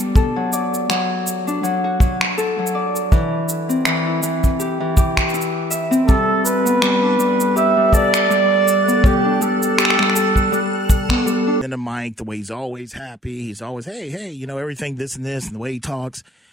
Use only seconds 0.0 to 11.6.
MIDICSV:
0, 0, Header, 1, 5, 480
1, 0, Start_track
1, 0, Key_signature, 1, "major"
1, 0, Tempo, 740741
1, 100, Time_signature, 4, 2, 24, 8
1, 7527, End_track
2, 0, Start_track
2, 0, Title_t, "Synth texture"
2, 0, Program_c, 0, 99
2, 3941, Note_on_c, 0, 69, 83
2, 3945, Note_on_c, 0, 90, 81
2, 7527, Note_off_c, 0, 69, 0
2, 7527, Note_off_c, 0, 90, 0
2, 7527, End_track
3, 0, Start_track
3, 0, Title_t, "Flugelhorn"
3, 0, Program_c, 1, 56
3, 3935, Note_on_c, 1, 69, 98
3, 4180, Note_on_c, 1, 71, 98
3, 4190, Note_off_c, 1, 69, 0
3, 4900, Note_off_c, 1, 71, 0
3, 4904, Note_on_c, 1, 76, 106
3, 5144, Note_on_c, 1, 74, 117
3, 5154, Note_off_c, 1, 76, 0
3, 5866, Note_on_c, 1, 67, 92
3, 5876, Note_off_c, 1, 74, 0
3, 6108, Note_on_c, 1, 69, 90
3, 6118, Note_off_c, 1, 67, 0
3, 7064, Note_off_c, 1, 69, 0
3, 7527, End_track
4, 0, Start_track
4, 0, Title_t, "Harp"
4, 0, Program_c, 2, 46
4, 0, Note_on_c, 2, 55, 74
4, 0, Note_on_c, 2, 59, 66
4, 0, Note_on_c, 2, 62, 72
4, 0, Note_on_c, 2, 67, 75
4, 0, Note_on_c, 2, 69, 67
4, 101, Note_off_c, 2, 69, 0
4, 104, Note_on_c, 2, 69, 75
4, 132, Note_off_c, 2, 55, 0
4, 188, Note_off_c, 2, 67, 0
4, 234, Note_on_c, 2, 54, 74
4, 342, Note_on_c, 2, 74, 66
4, 572, Note_off_c, 2, 54, 0
4, 580, Note_on_c, 2, 54, 99
4, 951, Note_off_c, 2, 62, 0
4, 954, Note_on_c, 2, 62, 70
4, 1049, Note_off_c, 2, 54, 0
4, 1057, Note_on_c, 2, 54, 89
4, 1193, Note_on_c, 2, 66, 69
4, 1292, Note_off_c, 2, 54, 0
4, 1300, Note_on_c, 2, 54, 72
4, 1527, Note_off_c, 2, 69, 0
4, 1530, Note_off_c, 2, 59, 0
4, 1538, Note_off_c, 2, 74, 0
4, 1540, Note_on_c, 2, 69, 79
4, 1667, Note_off_c, 2, 54, 0
4, 1675, Note_on_c, 2, 54, 69
4, 1780, Note_on_c, 2, 74, 71
4, 2021, Note_on_c, 2, 52, 82
4, 2052, Note_off_c, 2, 54, 0
4, 2391, Note_on_c, 2, 60, 69
4, 2491, Note_off_c, 2, 52, 0
4, 2499, Note_on_c, 2, 52, 90
4, 2633, Note_on_c, 2, 64, 70
4, 2731, Note_off_c, 2, 52, 0
4, 2739, Note_on_c, 2, 52, 61
4, 2768, Note_off_c, 2, 62, 0
4, 2773, Note_off_c, 2, 66, 0
4, 2963, Note_off_c, 2, 69, 0
4, 2977, Note_off_c, 2, 74, 0
4, 2978, Note_on_c, 2, 67, 73
4, 3105, Note_off_c, 2, 52, 0
4, 3113, Note_on_c, 2, 52, 68
4, 3216, Note_off_c, 2, 67, 0
4, 3218, Note_on_c, 2, 67, 84
4, 3455, Note_off_c, 2, 64, 0
4, 3458, Note_on_c, 2, 64, 76
4, 3697, Note_on_c, 2, 76, 70
4, 3826, Note_off_c, 2, 60, 0
4, 3828, Note_on_c, 2, 60, 91
4, 3937, Note_on_c, 2, 55, 92
4, 3972, Note_off_c, 2, 52, 0
4, 4311, Note_on_c, 2, 59, 68
4, 4350, Note_off_c, 2, 60, 0
4, 4408, Note_off_c, 2, 55, 0
4, 4416, Note_on_c, 2, 55, 98
4, 4552, Note_on_c, 2, 62, 74
4, 4650, Note_off_c, 2, 55, 0
4, 4658, Note_on_c, 2, 55, 67
4, 4744, Note_off_c, 2, 67, 0
4, 4813, Note_off_c, 2, 76, 0
4, 4898, Note_on_c, 2, 67, 75
4, 5026, Note_off_c, 2, 55, 0
4, 5034, Note_on_c, 2, 55, 69
4, 5137, Note_on_c, 2, 69, 72
4, 5150, Note_off_c, 2, 64, 0
4, 5368, Note_off_c, 2, 55, 0
4, 5376, Note_on_c, 2, 55, 100
4, 5750, Note_off_c, 2, 59, 0
4, 5752, Note_on_c, 2, 59, 64
4, 5848, Note_off_c, 2, 55, 0
4, 5856, Note_on_c, 2, 55, 87
4, 5989, Note_off_c, 2, 62, 0
4, 5992, Note_on_c, 2, 62, 66
4, 6092, Note_off_c, 2, 55, 0
4, 6099, Note_on_c, 2, 55, 70
4, 6335, Note_off_c, 2, 67, 0
4, 6337, Note_on_c, 2, 67, 84
4, 6465, Note_off_c, 2, 55, 0
4, 6472, Note_on_c, 2, 55, 78
4, 6560, Note_off_c, 2, 69, 0
4, 6578, Note_on_c, 2, 69, 62
4, 6809, Note_off_c, 2, 55, 0
4, 6817, Note_on_c, 2, 55, 87
4, 7188, Note_off_c, 2, 59, 0
4, 7190, Note_on_c, 2, 59, 68
4, 7286, Note_off_c, 2, 55, 0
4, 7294, Note_on_c, 2, 55, 92
4, 7429, Note_off_c, 2, 62, 0
4, 7432, Note_on_c, 2, 62, 71
4, 7527, Note_off_c, 2, 55, 0
4, 7527, Note_off_c, 2, 59, 0
4, 7527, Note_off_c, 2, 62, 0
4, 7527, Note_off_c, 2, 67, 0
4, 7527, Note_off_c, 2, 69, 0
4, 7527, End_track
5, 0, Start_track
5, 0, Title_t, "Drums"
5, 0, Note_on_c, 9, 82, 41
5, 62, Note_off_c, 9, 82, 0
5, 101, Note_on_c, 9, 36, 105
5, 103, Note_on_c, 9, 82, 31
5, 166, Note_off_c, 9, 36, 0
5, 168, Note_off_c, 9, 82, 0
5, 343, Note_on_c, 9, 82, 67
5, 408, Note_off_c, 9, 82, 0
5, 481, Note_on_c, 9, 82, 39
5, 546, Note_off_c, 9, 82, 0
5, 581, Note_on_c, 9, 26, 75
5, 587, Note_on_c, 9, 82, 30
5, 646, Note_off_c, 9, 26, 0
5, 652, Note_off_c, 9, 82, 0
5, 824, Note_on_c, 9, 82, 64
5, 888, Note_off_c, 9, 82, 0
5, 959, Note_on_c, 9, 82, 39
5, 1023, Note_off_c, 9, 82, 0
5, 1065, Note_on_c, 9, 82, 30
5, 1130, Note_off_c, 9, 82, 0
5, 1298, Note_on_c, 9, 36, 97
5, 1304, Note_on_c, 9, 82, 67
5, 1363, Note_off_c, 9, 36, 0
5, 1369, Note_off_c, 9, 82, 0
5, 1433, Note_on_c, 9, 26, 65
5, 1498, Note_off_c, 9, 26, 0
5, 1544, Note_on_c, 9, 82, 30
5, 1609, Note_off_c, 9, 82, 0
5, 1729, Note_on_c, 9, 82, 68
5, 1794, Note_off_c, 9, 82, 0
5, 1917, Note_on_c, 9, 82, 39
5, 1982, Note_off_c, 9, 82, 0
5, 2022, Note_on_c, 9, 36, 110
5, 2024, Note_on_c, 9, 82, 31
5, 2087, Note_off_c, 9, 36, 0
5, 2089, Note_off_c, 9, 82, 0
5, 2261, Note_on_c, 9, 82, 65
5, 2326, Note_off_c, 9, 82, 0
5, 2398, Note_on_c, 9, 82, 41
5, 2462, Note_off_c, 9, 82, 0
5, 2497, Note_on_c, 9, 26, 70
5, 2503, Note_on_c, 9, 82, 31
5, 2562, Note_off_c, 9, 26, 0
5, 2568, Note_off_c, 9, 82, 0
5, 2741, Note_on_c, 9, 82, 67
5, 2806, Note_off_c, 9, 82, 0
5, 2876, Note_on_c, 9, 36, 59
5, 2877, Note_on_c, 9, 82, 39
5, 2941, Note_off_c, 9, 36, 0
5, 2941, Note_off_c, 9, 82, 0
5, 2982, Note_on_c, 9, 82, 30
5, 3047, Note_off_c, 9, 82, 0
5, 3221, Note_on_c, 9, 36, 86
5, 3222, Note_on_c, 9, 82, 68
5, 3286, Note_off_c, 9, 36, 0
5, 3287, Note_off_c, 9, 82, 0
5, 3352, Note_on_c, 9, 26, 69
5, 3352, Note_on_c, 9, 36, 51
5, 3358, Note_on_c, 9, 82, 18
5, 3416, Note_off_c, 9, 36, 0
5, 3417, Note_off_c, 9, 26, 0
5, 3423, Note_off_c, 9, 82, 0
5, 3430, Note_on_c, 9, 82, 23
5, 3463, Note_off_c, 9, 82, 0
5, 3463, Note_on_c, 9, 82, 27
5, 3508, Note_off_c, 9, 82, 0
5, 3508, Note_on_c, 9, 82, 33
5, 3572, Note_off_c, 9, 82, 0
5, 3702, Note_on_c, 9, 82, 67
5, 3767, Note_off_c, 9, 82, 0
5, 3840, Note_on_c, 9, 82, 38
5, 3904, Note_off_c, 9, 82, 0
5, 3945, Note_on_c, 9, 36, 105
5, 3945, Note_on_c, 9, 82, 33
5, 4010, Note_off_c, 9, 36, 0
5, 4010, Note_off_c, 9, 82, 0
5, 4184, Note_on_c, 9, 82, 72
5, 4249, Note_off_c, 9, 82, 0
5, 4320, Note_on_c, 9, 82, 46
5, 4385, Note_off_c, 9, 82, 0
5, 4420, Note_on_c, 9, 26, 76
5, 4426, Note_on_c, 9, 82, 32
5, 4485, Note_off_c, 9, 26, 0
5, 4491, Note_off_c, 9, 82, 0
5, 4665, Note_on_c, 9, 82, 67
5, 4730, Note_off_c, 9, 82, 0
5, 4798, Note_on_c, 9, 82, 42
5, 4863, Note_off_c, 9, 82, 0
5, 4904, Note_on_c, 9, 82, 31
5, 4969, Note_off_c, 9, 82, 0
5, 5136, Note_on_c, 9, 36, 87
5, 5144, Note_on_c, 9, 82, 67
5, 5201, Note_off_c, 9, 36, 0
5, 5209, Note_off_c, 9, 82, 0
5, 5274, Note_on_c, 9, 26, 74
5, 5280, Note_on_c, 9, 82, 39
5, 5338, Note_off_c, 9, 26, 0
5, 5344, Note_off_c, 9, 82, 0
5, 5385, Note_on_c, 9, 82, 31
5, 5450, Note_off_c, 9, 82, 0
5, 5625, Note_on_c, 9, 82, 70
5, 5690, Note_off_c, 9, 82, 0
5, 5759, Note_on_c, 9, 82, 39
5, 5824, Note_off_c, 9, 82, 0
5, 5857, Note_on_c, 9, 36, 124
5, 5866, Note_on_c, 9, 82, 36
5, 5922, Note_off_c, 9, 36, 0
5, 5931, Note_off_c, 9, 82, 0
5, 6103, Note_on_c, 9, 82, 72
5, 6168, Note_off_c, 9, 82, 0
5, 6239, Note_on_c, 9, 82, 44
5, 6303, Note_off_c, 9, 82, 0
5, 6340, Note_on_c, 9, 26, 72
5, 6346, Note_on_c, 9, 82, 33
5, 6384, Note_off_c, 9, 26, 0
5, 6384, Note_on_c, 9, 26, 59
5, 6411, Note_off_c, 9, 82, 0
5, 6418, Note_off_c, 9, 26, 0
5, 6418, Note_on_c, 9, 26, 52
5, 6474, Note_off_c, 9, 26, 0
5, 6474, Note_on_c, 9, 26, 41
5, 6498, Note_off_c, 9, 26, 0
5, 6498, Note_on_c, 9, 26, 32
5, 6542, Note_off_c, 9, 26, 0
5, 6542, Note_on_c, 9, 26, 25
5, 6584, Note_on_c, 9, 82, 70
5, 6607, Note_off_c, 9, 26, 0
5, 6649, Note_off_c, 9, 82, 0
5, 6711, Note_on_c, 9, 36, 51
5, 6719, Note_on_c, 9, 82, 45
5, 6776, Note_off_c, 9, 36, 0
5, 6784, Note_off_c, 9, 82, 0
5, 6824, Note_on_c, 9, 82, 33
5, 6889, Note_off_c, 9, 82, 0
5, 7060, Note_on_c, 9, 36, 89
5, 7064, Note_on_c, 9, 82, 73
5, 7125, Note_off_c, 9, 36, 0
5, 7128, Note_off_c, 9, 82, 0
5, 7188, Note_on_c, 9, 36, 56
5, 7193, Note_on_c, 9, 26, 69
5, 7253, Note_off_c, 9, 36, 0
5, 7257, Note_off_c, 9, 26, 0
5, 7305, Note_on_c, 9, 82, 34
5, 7370, Note_off_c, 9, 82, 0
5, 7527, End_track
0, 0, End_of_file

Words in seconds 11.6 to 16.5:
in the mic, the way he's always happy. He's always, hey, hey, you know, everything this and this and the way he talks.